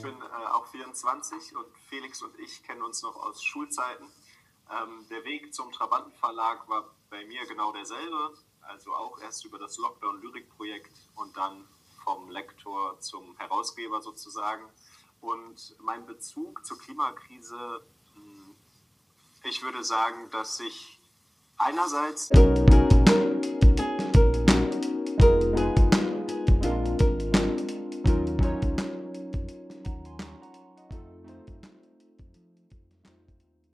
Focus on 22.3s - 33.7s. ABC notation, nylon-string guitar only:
X:1
M:4/4
L:1/16
Q:"Swing 16ths" 1/4=84
K:Fphr
V:1 name="Nylon-string guitar"
^A2 _A2 ^A2 _A2 A2 ^A6 | B2 A2 F2 A2 F2 B3 z3 | z16 | z16 |]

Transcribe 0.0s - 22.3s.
bin äh, auch 24 und Felix und ich kennen uns noch aus Schulzeiten. Ähm, der Weg zum Trabantenverlag war bei mir genau derselbe, also auch erst über das Lockdown-Lyrik-Projekt und dann vom Lektor zum Herausgeber sozusagen. Und mein Bezug zur Klimakrise, hm, ich würde sagen, dass sich einerseits